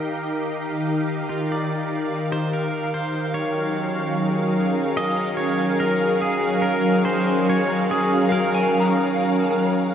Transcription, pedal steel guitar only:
1.29 1.49 F4 medium
1.52 2.28 D5 medium
2.32 2.52 C5 medium
2.53 2.94 A#4 medium
2.94 3.34 C5 medium
3.34 4.97 C#5 medium
4.97 5.37 D#5 loud
5.37 5.80 C#5 medium
5.80 6.22 A#4 loud
6.22 6.64 G#4 medium
6.62 7.04 A#4 medium
7.05 7.47 C5 medium
7.50 7.90 C#5 medium
7.91 8.32 G#4 medium
8.32 9.11 A#4 medium

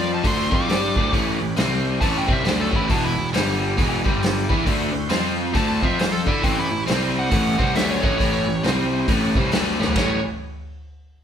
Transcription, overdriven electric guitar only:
0.00 0.23 F3 loud
0.00 0.23 C4 medium
0.00 0.24 F4 loud
0.23 0.50 D3 medium
0.23 0.51 A3 medium
0.23 0.51 D4 medium
0.51 0.67 F3 medium
0.51 0.68 C4 medium
0.51 0.68 F4 medium
0.68 0.95 G3 medium
0.68 0.95 D4 loud
0.68 0.96 G4 loud
0.96 1.12 D3 medium
0.96 1.12 A3 medium
0.96 1.13 D4 medium
1.12 1.39 A2 medium
1.12 1.40 E3 medium
1.12 1.40 A3 loud
1.40 1.54 A2 medium
1.40 1.54 E3 medium
1.57 2.01 C3 medium
1.57 2.01 G3 medium
1.57 2.01 C4 loud
2.01 2.28 A2 medium
2.01 2.28 E3 loud
2.01 2.28 A3 loud
2.28 2.44 C3 medium
2.28 2.44 G3 medium
2.28 2.45 C4 medium
2.45 2.70 D3 medium
2.45 2.70 A3 medium
2.45 2.71 D4 medium
2.70 2.87 A2 medium
2.70 2.87 E3 medium
2.70 2.88 A3 medium
2.87 3.15 E2 medium
2.87 3.15 B2 medium
2.87 3.16 E3 loud
3.16 3.30 E2 medium
3.16 3.30 B2 medium
3.34 3.77 G2 medium
3.34 3.78 D3 medium
3.34 3.78 G3 loud
3.78 4.04 E2 medium
3.78 4.04 B2 medium
3.78 4.05 E3 loud
4.04 4.48 G2 medium
4.04 4.48 D3 medium
4.04 4.49 G3 medium
4.49 4.65 E3 medium
4.49 4.66 B3 medium
4.49 4.66 E4 medium
4.66 4.92 D3 loud
4.66 4.92 A3 loud
4.66 4.93 D4 loud
4.93 5.07 D3 medium
4.93 5.07 A3 medium
5.10 5.53 F3 medium
5.10 5.53 C4 medium
5.10 5.54 F4 medium
5.54 5.81 D3 medium
5.54 5.81 A3 loud
5.54 5.82 D4 loud
5.82 6.26 F3 medium
5.82 6.25 C4 medium
5.82 6.26 F4 loud
6.26 6.41 D4 medium
6.26 6.42 A4 medium
6.26 6.43 D5 medium
6.41 6.69 A2 medium
6.41 6.69 E3 loud
6.41 6.69 A3 loud
6.70 6.84 A2 medium
6.70 6.84 E3 medium
6.86 7.30 C3 medium
6.86 7.31 G3 loud
6.86 7.31 C4 loud
7.31 7.58 A2 loud
7.31 7.58 E3 loud
7.31 7.58 A3 loud
7.58 7.75 C3 medium
7.58 7.75 G3 loud
7.58 7.75 C4 loud
7.76 8.01 D3 loud
7.76 8.01 A3 medium
7.76 8.02 D4 loud
8.01 8.17 A2 medium
8.01 8.17 E3 medium
8.01 8.18 A3 loud
8.18 8.46 A2 medium
8.18 8.45 E3 medium
8.18 8.46 A3 loud
8.47 8.60 A2 medium
8.47 8.60 E3 medium
8.64 9.07 C3 medium
8.64 9.07 G3 medium
8.64 9.08 C4 loud
9.07 9.34 A2 medium
9.07 9.35 E3 medium
9.07 9.35 A3 medium
9.36 9.51 C3 medium
9.36 9.52 G3 medium
9.36 9.52 C4 medium
9.52 9.78 D3 medium
9.52 9.78 A3 medium
9.52 9.79 D4 loud
9.79 9.95 A2 medium
9.79 9.95 E3 medium
9.79 9.96 A3 medium
9.96 10.18 A2 medium
9.96 10.19 E3 loud
9.96 10.19 A3 loud

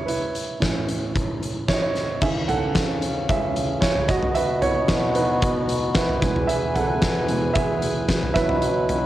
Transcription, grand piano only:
0.00 0.08 E4 medium
0.00 1.68 C#5 medium
0.06 1.64 E4 medium
0.06 1.63 B4 medium
0.60 2.17 A2 soft
0.60 2.17 E3 soft
0.60 2.18 C#4 soft
1.68 1.75 E4 medium
1.68 1.75 C#5 medium
1.73 1.81 D#5 medium
1.82 2.19 E4 medium
1.82 2.19 C#5 medium
2.22 3.28 C#3 soft
2.22 4.05 D#3 medium
2.22 3.28 E3 soft
2.22 2.29 G#4 medium
2.22 2.28 E5 medium
2.48 3.25 A4 medium
2.48 3.31 F#5 medium
3.29 3.53 C#3 soft
3.29 3.53 E3 soft
3.29 3.54 G#3 soft
3.29 3.79 G#4 medium
3.29 3.79 E5 medium
3.81 4.07 E4 medium
3.81 4.09 C#5 medium
4.08 4.34 F#4 medium
4.08 4.33 D#5 medium
4.35 4.42 B4 medium
4.35 4.41 E5 medium
4.62 5.13 E4 medium
4.62 5.17 C#5 medium
4.89 6.19 B2 soft
4.89 6.19 E3 soft
4.89 6.19 F#3 medium
5.15 5.93 D#4 medium
5.15 5.94 B4 medium
5.95 6.46 E4 medium
5.95 6.50 B4 medium
6.22 6.98 E2 medium
6.22 6.99 B2 medium
6.22 6.99 G#3 medium
6.47 6.74 G#4 medium
6.47 6.73 E5 medium
6.74 7.26 A4 medium
6.74 7.25 F#5 medium
7.28 7.53 E2 soft
7.28 7.53 B2 soft
7.28 7.53 G#3 soft
7.54 8.06 G#4 medium
7.54 8.04 E5 medium
8.34 8.71 B2 soft
8.34 8.71 E3 soft
8.34 8.71 F#3 medium
8.34 9.06 B4 medium
8.34 9.06 E5 loud

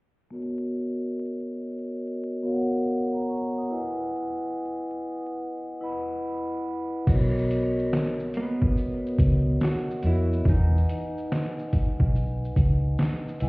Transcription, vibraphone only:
0.31 1.62 B3 medium
0.31 1.63 F#4 medium
0.31 1.63 A#4 medium
0.31 1.63 C#5 medium
0.31 1.64 D#5 medium
2.43 3.44 B3 medium
2.43 3.45 F#4 medium
2.43 3.45 A#4 medium
2.43 2.86 C#5 medium
2.43 2.52 F5 medium
2.52 2.89 F#5 medium
3.13 3.27 C#5 medium
3.13 3.27 A#5 medium
3.29 3.54 C#6 medium
3.57 3.71 F#5 medium
3.57 3.96 D#6 medium
3.70 5.01 E4 medium
3.70 5.01 B4 medium
3.70 5.01 D#5 medium
3.70 5.02 F#5 medium
3.70 5.02 G#5 medium
5.81 6.83 E4 medium
5.81 6.83 B4 medium
5.81 6.83 D#5 medium
5.81 6.84 F#5 medium
5.81 6.84 B5 medium
7.07 8.38 B3 medium
7.07 8.39 F#4 medium
7.07 8.39 A#4 medium
7.07 8.40 C#5 medium
7.07 8.40 D#5 medium
10.03 10.39 B3 medium
10.03 10.39 F#4 medium
10.03 10.39 A#4 medium
10.03 10.40 C#5 medium
10.03 10.40 D#5 medium
10.45 11.77 D#4 medium
10.45 11.77 B4 medium
10.45 11.77 D#5 medium
10.45 11.78 F#5 medium
10.45 11.78 G#5 medium
13.40 13.48 E4 medium
13.40 13.48 B4 medium
13.40 13.48 D#5 medium
13.40 13.48 F#5 medium
13.40 13.48 G#5 loud

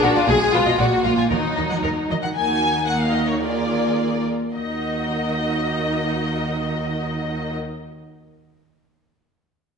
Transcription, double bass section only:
0.04 0.09 A#1 medium
0.28 0.33 B1 medium
0.54 0.59 B1 medium
0.79 0.84 A#1 medium
1.04 1.10 A#1 soft
1.30 1.36 D#2 medium
1.57 1.62 D#2 soft
1.84 1.89 D#2 medium
2.11 2.16 D#2 soft
2.37 4.27 D#2 soft
4.54 7.56 D#2 soft

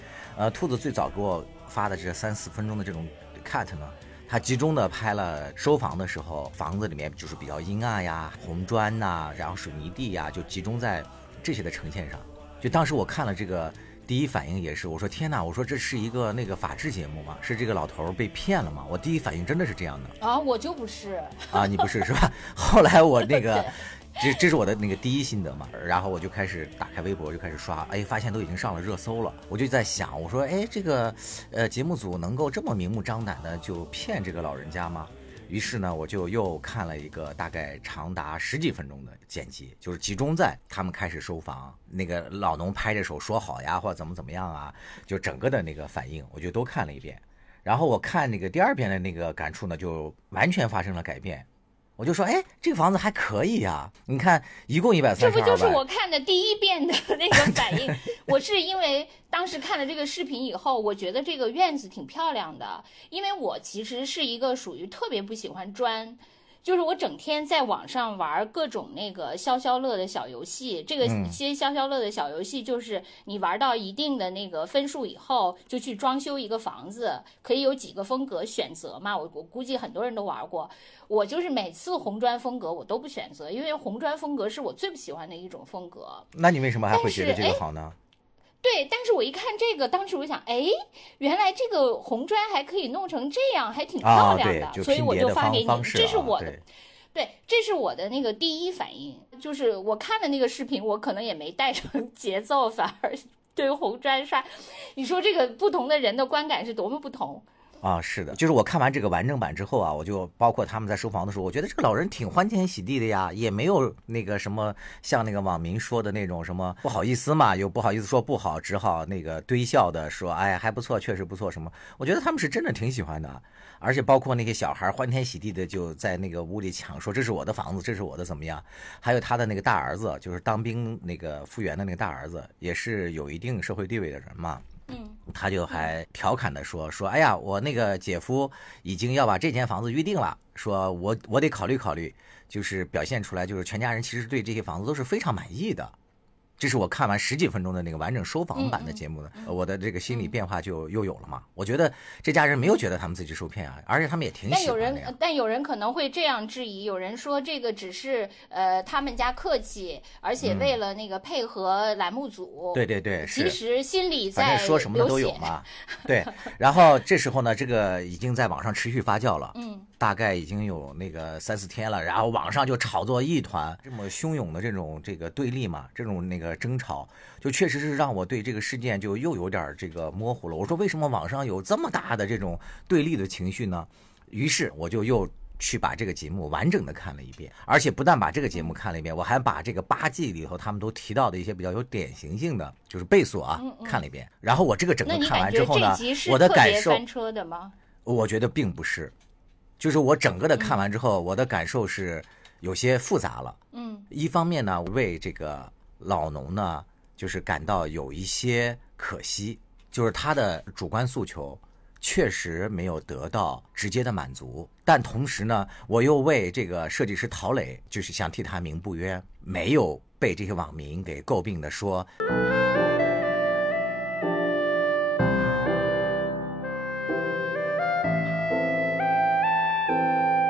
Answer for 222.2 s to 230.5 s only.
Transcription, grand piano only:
222.29 222.75 B1 medium
222.75 224.17 F3 soft
222.75 224.17 D4 soft
222.75 224.17 G4 soft
224.22 225.14 F3 soft
224.22 225.14 D4 soft
224.22 225.15 G4 medium
225.19 225.65 C2 medium
225.65 227.04 E3 soft
225.65 227.04 E4 soft
225.65 227.05 G4 medium
227.09 227.99 E3 soft
227.09 227.99 E4 medium
227.09 227.99 G4 medium
228.04 228.49 A1 medium
228.50 229.84 E3 soft
228.50 229.85 C4 soft
228.50 229.85 A4 soft
229.88 230.50 E3 soft
229.88 230.50 C4 soft
229.88 230.50 A4 soft

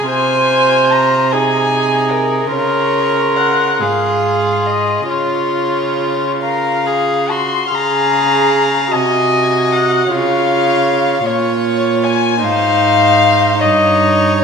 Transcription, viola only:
0.10 1.34 C5 medium
1.32 2.53 G#4 medium
2.53 3.82 A#4 medium
3.80 5.10 G#4 soft
5.11 7.05 F4 soft
7.72 8.89 G#4 medium
8.93 10.11 F#4 soft
10.10 11.26 F4 medium
11.26 12.41 F4 soft
12.44 13.58 D#4 medium
13.60 14.44 D#4 medium

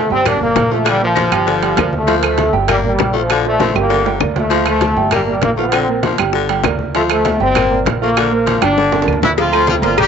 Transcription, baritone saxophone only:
0.25 0.50 A#3 medium
0.70 0.78 A3 medium
0.84 1.01 D3 loud
1.15 1.32 F3 medium
1.46 1.81 D3 medium
2.07 2.42 F3 medium
2.68 2.92 A#3 medium
3.13 3.21 A3 medium
3.30 3.46 D3 medium
3.60 3.76 F3 medium
3.89 4.25 D3 medium
4.50 4.85 F3 medium
5.12 5.36 A#3 medium
5.57 5.65 A3 medium
5.72 5.88 D3 medium
6.05 6.20 F3 medium
6.34 6.69 D3 medium
6.95 7.30 F3 medium
7.56 7.80 A#3 medium
8.02 8.10 A3 medium
8.17 8.32 D3 medium
8.46 8.62 F3 medium
8.78 9.12 D3 medium
9.53 9.77 F3 medium
9.99 10.08 G3 medium

